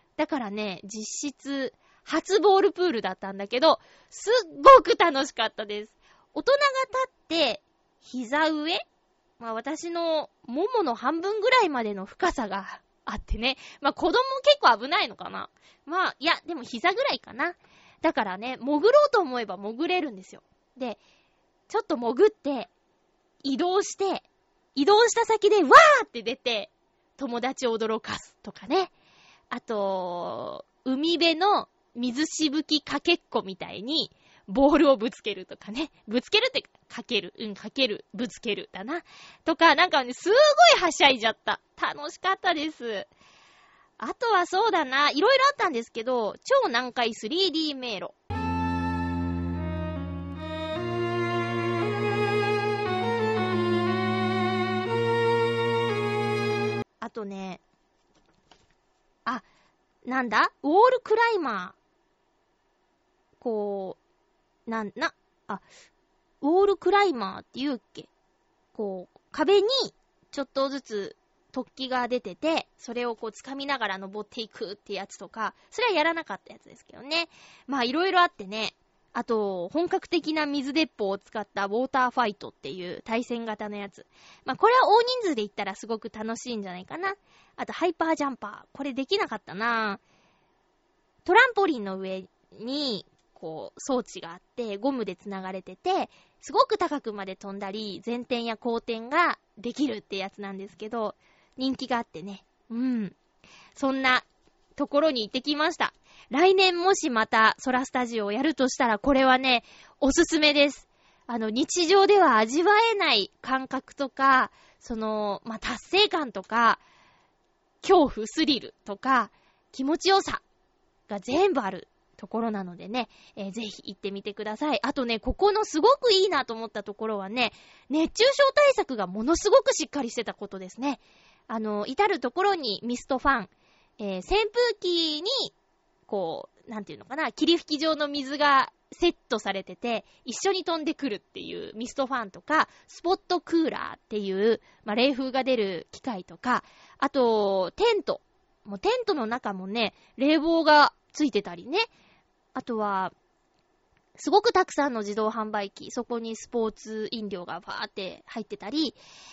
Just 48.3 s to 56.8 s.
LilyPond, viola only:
\new Staff \with { instrumentName = "Viola" } { \time 6/8 \key bes \minor \tempo 4. = 58 c'4. ees'8 des'8 ees'8 | f'4. aes'4. | fis'16 bes'16 a'16 fis'16 f'8 fis'4. | bes'4. aes'4. | }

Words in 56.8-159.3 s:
あとね、あ、なんだ？ウォールクライマー。こう、なん、な、あ、ウォールクライマーって言うっけ？こう、壁にちょっとずつ突起が出てて、それをこう掴みながら登っていくってやつとか、それはやらなかったやつですけどね。まあいろいろあってね。あと、本格的な水鉄砲を使ったウォーターファイトっていう対戦型のやつ。まあこれは大人数で行ったらすごく楽しいんじゃないかな。あと、ハイパージャンパー。これできなかったなトランポリンの上に、こう、装置があって、ゴムで繋がれてて、すごく高くまで飛んだり、前転や後転ができるってやつなんですけど、人気があってね。うん。そんなところに行ってきました。来年もしまたソラスタジオをやるとしたら、これはね、おすすめです。あの、日常では味わえない感覚とか、その、まあ、達成感とか、恐怖、スリルとか、気持ちよさが全部ある。ところなのでね、えー、ぜひ行ってみてください。あとね、ここのすごくいいなと思ったところはね、熱中症対策がものすごくしっかりしてたことですね。あの、至るところにミストファン、えー、扇風機に、こう、なんていうのかな、霧吹き状の水がセットされてて、一緒に飛んでくるっていうミストファンとか、スポットクーラーっていう、まあ、冷風が出る機械とか、あと、テント。もうテントの中もね、冷房がついてたりね。あとは、すごくたくさんの自動販売機、そこにスポーツ飲料がバーって入ってたり、